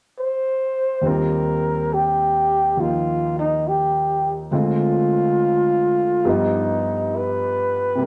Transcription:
0.19 flugelhorn C5
1.01 grand piano D#2 D#3 G3 C4
1.06 grand piano F4, flugelhorn A#4
1.94 flugelhorn G4
2.77 grand piano D#3 F3 A#3 D#4, flugelhorn F4
3.39 flugelhorn D#4
3.68 flugelhorn G4
4.51 grand piano D2 D3 G#3 C4 F4, flugelhorn F4
6.25 grand piano G2 F3 G3 B3 D#4 F4
6.29 flugelhorn D#4
7.16 flugelhorn B4
7.95 grand piano C3 G3
8.01 grand piano A#3

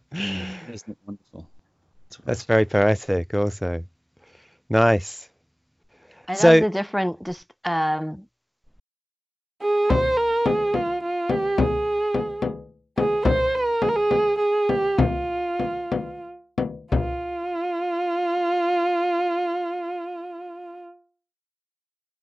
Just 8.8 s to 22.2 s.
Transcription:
9.62 kamancheh G#4
9.90 kamancheh C5, frame drum
10.17 kamancheh A#4
10.46 kamancheh G#4, frame drum
10.74 kamancheh F4, frame drum
11.03 kamancheh F4
11.30 kamancheh G4, frame drum
11.58 kamancheh G#4, frame drum
12.14 frame drum
12.42 frame drum
12.98 kamancheh G#4, frame drum
13.25 kamancheh C5, frame drum
13.55 kamancheh A#4
13.82 kamancheh G#4, frame drum
13.89 kamancheh A#4
13.97 kamancheh G#4
14.11 frame drum
14.39 kamancheh G#4
14.69 kamancheh G4, frame drum
14.98 kamancheh F4, frame drum
15.60 frame drum
15.92 frame drum
16.58 frame drum
16.92 kamancheh F4, frame drum

